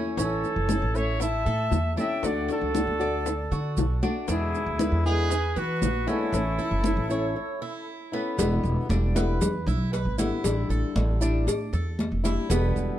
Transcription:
Already playing: A3 C#4 E4
0.17 A1 E3 A3 C#4 E4 A4 C#5, high bongo, high conga, maracas
0.43 high bongo, high conga, maracas
0.56 F#1
0.69 E3 A3 C#4 E4 A4, high bongo, high conga, maracas
0.82 A1
0.94 A3 C#4 E4 C#5 E5, high conga, maracas
1.20 E4 E5 A5, muted nylon-string guitar stroke, high bongo, high conga, maracas
1.46 A2 A4, high bongo, high conga, maracas
1.71 E2, high bongo, low bongo, high conga, maracas
1.96 A3 C#4 D4 E4 E5 G5, high bongo, high conga, maracas
2.23 D2 D3 A3 D4 F#4 D5 F#5, high bongo, high conga, maracas
2.48 F#4 A4 D5, high bongo, high conga, maracas
2.62 C#2
2.74 D3 A3 D4 F#4, high bongo, high conga, maracas
2.87 D2
2.99 A3 D4 F#4 D5, high conga, maracas
3.25 muted nylon-string guitar stroke, high bongo, high conga, maracas
3.51 D3 F#4, high bongo, high conga, maracas
3.77 B1, high bongo, low bongo, high conga, maracas
4.03 A3 D4 F#4, high bongo, high conga, maracas
4.28 E2 B2 D3 G#3 B3 D4 E4 G#4, high bongo, high conga, maracas
4.54 high bongo, high conga, maracas
4.66 D2
4.79 D3 G#3 B3 E4 B4, high bongo, high conga, maracas
4.92 E2
5.04 D3 G#3 B3 E4 G#4 B4, high conga, maracas
5.30 G#4, muted nylon-string guitar stroke, high bongo, high conga, maracas
5.56 E3 F#4 B4, high bongo, high conga, maracas
5.82 A#1, high bongo, low bongo, high conga, maracas
6.07 D3 G#3 B3 C#4 E4 A4, high bongo, high conga, maracas
6.33 A1 E3 A3 C#4 E4, high bongo, high conga, maracas
6.59 E4, high bongo, high conga, maracas
6.71 F#1
6.84 E3 A3 C#4 E4, high bongo, high conga, maracas
6.97 A1
7.09 A3 C#4 E4 C#5, high conga, maracas
7.36 muted nylon-string guitar stroke
7.62 E4
8.12 A3 B3 C#4 E4
8.37 E1 B2 D3 G3 B3 E4, cowbell, high conga, maracas
8.64 E1, high conga, maracas
8.89 E1 D3 G3 B3 D4 E4, cowbell, high conga, maracas
9.15 D3 G3 B3 E4 B4, cowbell, high conga, maracas
9.41 E2, muted nylon-string guitar stroke, cowbell, high conga, low conga, maracas
9.67 B1 E4, high conga, low conga, maracas
9.93 B4, cowbell, high conga, maracas
10.05 G#1
10.18 D3 G3 B3 E4, cowbell, high conga, maracas
10.44 A1 D3 G3 D4 E4, cowbell, high conga, maracas
10.69 A1 A4, high conga, maracas
10.96 A1 D3 G3 D4 E4, cowbell, high conga, maracas
11.21 G3 D4 E4, high conga, maracas
11.47 A2, muted nylon-string guitar stroke, cowbell, high conga, maracas
11.73 E2 A4, high conga, maracas
11.99 cowbell, high conga, maracas
12.12 F1
12.24 G3 D4 E4, cowbell, high conga, maracas
12.49 E1 B2 D3 G3 B3 E4, cowbell, maracas
12.76 E1, high conga, maracas

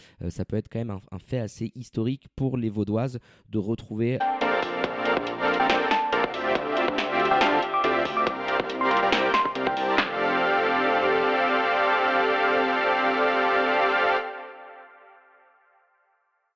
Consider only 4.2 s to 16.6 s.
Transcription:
Already playing: A#3 C4 D4
4.20 G5
4.41 A#1 C4 A4 A#4 D5 F5, closed hi-hat
4.62 A#1 C4 A4 A#4 D5 F5, kick, open hi-hat
4.84 A#1 C4 A4 A#4 D5 F5, kick, closed hi-hat
5.05 closed hi-hat
5.17 A#1 C4 A4 A#4 D5 F5, kick
5.27 closed hi-hat
5.48 closed hi-hat
5.54 closed hi-hat
5.60 A#1 C4 A4 A#4 D5 F5 G5
5.70 A#1 C4 A4 A#4 D5 G5, snare, closed hi-hat
5.91 A5, snare, closed hi-hat
6.12 A#1 C4 A4 A#4 D5 F5, closed hi-hat
6.24 kick
6.34 D2 D3 C4 F4 G4 D5 E5, open hi-hat
6.55 D2 C4 F4 G4 D5 E5, kick, closed hi-hat
6.77 closed hi-hat
6.88 D2 C4 F4 G4 D5 E5, kick
6.98 snare, closed hi-hat
7.20 closed hi-hat
7.25 closed hi-hat
7.31 D2 C4 F4 G4 D5 E5 G5
7.41 D2 C4 F4 G4 D5 F5 A5, snare, closed hi-hat
7.52 A5
7.62 closed hi-hat
7.74 D6
7.84 D2 C4 F4 G4 D5 E5, closed hi-hat
8.05 D2 C4 F4 G4 D5 E5, kick, open hi-hat
8.17 D6
8.27 C2 C3 A#3 C4 D4 G4 A#4 D5 F5, kick, closed hi-hat
8.48 closed hi-hat
8.60 C2 C4 G4 A#4 D5 F5, kick
8.70 closed hi-hat
8.81 C6
8.91 C6, closed hi-hat
8.97 closed hi-hat
9.02 C2 C4 G4 A#4 D5 F5
9.12 C2 C4 G4 A#4 D5 G5, snare, closed hi-hat
9.34 C6, snare, closed hi-hat
9.45 C6, kick
9.55 C2 C4 G4 A#4 D5 F5, closed hi-hat
9.67 G5, kick
9.77 C2 C4 G4 A#4 D5 A5, open hi-hat
9.98 F1 F3 C4 D4 G4 A4 D5 F5, kick, snare, clap

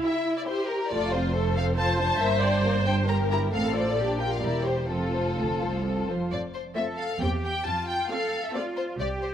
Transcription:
Already playing: E4
0.05 E4 G4 E5
0.38 D5
0.48 E4 G4 C5
0.69 A#4
0.91 F1 F2 A3 F4 A4 D5
1.13 C4 C5
1.35 A3 A4
1.56 C4 C5 F5
1.78 F4 A4 C5 A5
1.99 D4 F4 A5
2.22 G1 G2 A#3 A#4 E5
2.43 D4 G4 D5
2.65 A#3 A#4
2.87 D4 G4 G5
3.08 G4 A#4 A#5
3.31 E4 G4 A#5
3.53 A1 A2 C4 A4 F5
3.75 F4 C5 D5
3.97 A#1 A#2 D4 G4
4.20 F4 A#4 G5
4.33 F5
4.43 E1 E2 E4 G4 A#4 D5
4.66 G4 C5
4.90 F1 F2 C4 F4 A4
5.14 F4 C5
5.38 D2 C4 A4
5.61 C2 F4 C5
5.85 C4 A4
6.09 F2 F4 C5
6.31 F2 D5
6.54 C5
6.76 A3 C4 F4 A4 C5 E5
6.99 F5
7.22 E2 A#3 C4 G4 C5 G5
7.45 G5
7.67 F2 F4 A5
7.89 G5
8.10 A3 C4 F4 A4 C5 F5
8.45 E5
8.54 A3 C4 F4 C5 D5
8.77 C5
8.99 C2 G4 D5
9.22 C5

